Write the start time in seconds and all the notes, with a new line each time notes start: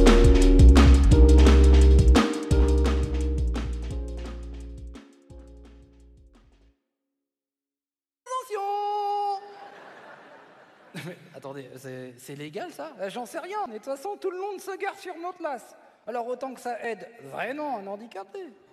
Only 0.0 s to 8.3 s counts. Already playing: D#1 C#4 F4 F#4 A#4
0.06 snare, closed hi-hat
0.16 snare
0.24 kick, closed hi-hat
0.34 snare
0.41 closed hi-hat
0.59 C#2, kick, closed hi-hat
0.69 closed hi-hat
0.77 C2, snare, closed hi-hat
0.86 kick, snare
0.94 closed hi-hat
1.04 G1, closed hi-hat
1.11 C2 D4 D#4 G4 A#4, kick, closed hi-hat
1.29 closed hi-hat
1.38 snare, closed hi-hat
1.46 snare, closed hi-hat
1.63 closed hi-hat
1.73 snare
1.81 closed hi-hat
1.91 closed hi-hat
1.99 C2, kick, closed hi-hat
2.08 closed hi-hat
2.16 snare, closed hi-hat
2.33 closed hi-hat
2.43 closed hi-hat
2.50 C2 D4 D#4 G4 A#4, kick, closed hi-hat
2.60 snare
2.68 closed hi-hat
2.78 closed hi-hat
2.85 snare, closed hi-hat
2.96 snare
3.03 kick, closed hi-hat
3.13 snare
3.21 closed hi-hat
3.38 A#1, kick, closed hi-hat
3.48 closed hi-hat
3.56 snare, closed hi-hat
3.65 kick
3.73 closed hi-hat
3.82 snare, closed hi-hat
3.90 A#1 C#4 F4 G#4 C5, kick, closed hi-hat
4.08 closed hi-hat
4.17 snare, closed hi-hat
4.25 snare, closed hi-hat
4.43 closed hi-hat
4.53 snare
4.60 closed hi-hat
4.69 closed hi-hat
4.77 A#1, kick, closed hi-hat
4.87 closed hi-hat
4.95 snare, closed hi-hat
5.13 closed hi-hat
5.22 closed hi-hat
5.29 A#1 C#4 F4 G#4 C5, kick, closed hi-hat
5.39 snare, closed hi-hat
5.47 closed hi-hat
5.57 closed hi-hat
5.65 snare, closed hi-hat
5.74 snare
5.82 kick, closed hi-hat
5.92 snare
6.00 closed hi-hat
6.17 F1, kick, closed hi-hat
6.27 closed hi-hat
6.35 snare, closed hi-hat
6.44 kick, snare
6.52 G#1, snare, closed hi-hat
6.61 A#1, snare, closed hi-hat